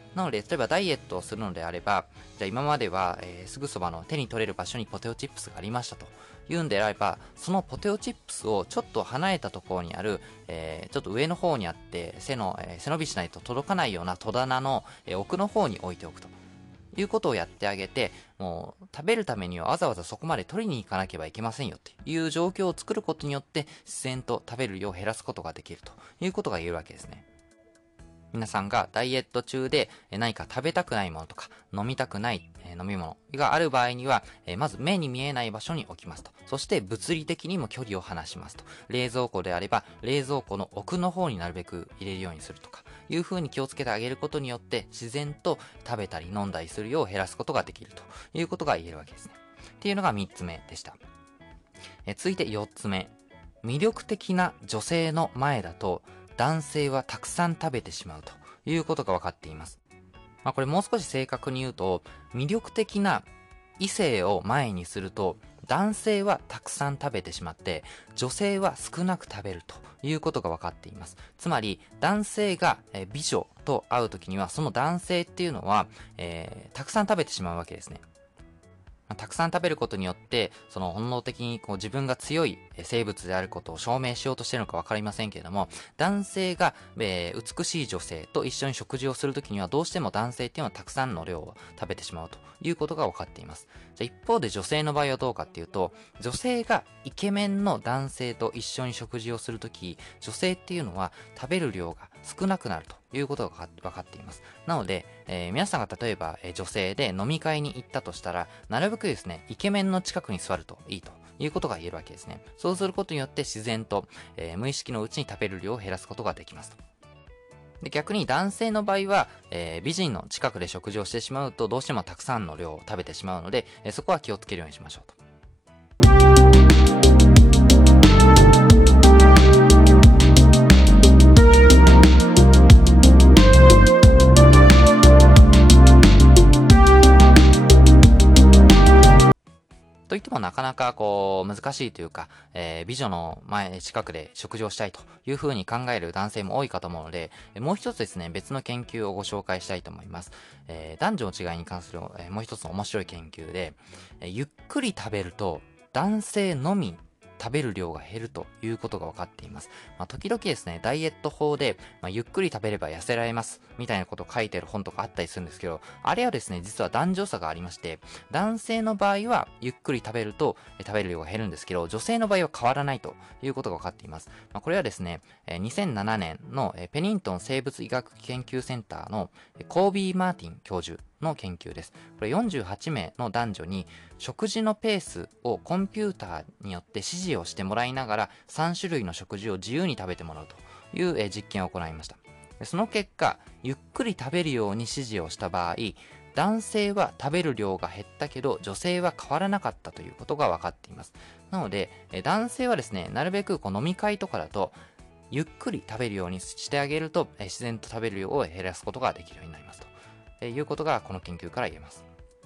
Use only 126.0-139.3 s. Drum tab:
HH |xxxxxxxxxxxxxxxx|xxxxxxxxxxxxxxxx|xxxxxxxxxxxxxxxx|xxxxxxxxxxxxxxxx|
SD |---oo-------o---|----o----o--o---|---oo-------o---|----o----o--o---|
BD |o-------o-------|o-------o-------|o-------o-------|o-------o-------|

HH |xxxxxxxxxxxxxxxx|
SD |---oo-------o---|
BD |o-------o-------|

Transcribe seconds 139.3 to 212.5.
といってもなかなかこう難しいというか、えー、美女の前近くで食事をしたいというふうに考える男性も多いかと思うので、もう一つですね、別の研究をご紹介したいと思います。えー、男女の違いに関する、えー、もう一つの面白い研究で、えゆっくり食べると男性のみ食べる量が減るということが分かっています。まあ、時々ですね、ダイエット法で、まあ、ゆっくり食べれば痩せられます、みたいなことを書いてる本とかあったりするんですけど、あれはですね、実は男女差がありまして、男性の場合はゆっくり食べるとえ食べる量が減るんですけど、女性の場合は変わらないということが分かっています。まあ、これはですね、え2007年のえペニントン生物医学研究センターの コービー・マーティン教授の研究です。これ48名の男女に 食事のペースをコンピューターによって指示をしてもらいながら3種類の食事を自由に食べてもらうと いう実験を行いました。その結果、ゆっくり食べるように指示をした場合、男性は食べる量が減ったけど、女性は変わらなかったということが分かっています。なので、男性はですね、なるべくこう飲み会とかだと、ゆっくり食べるようにしてあげると、自然と食べる量を減らすことができるようになりますと。えいうことがこの研究から言えます。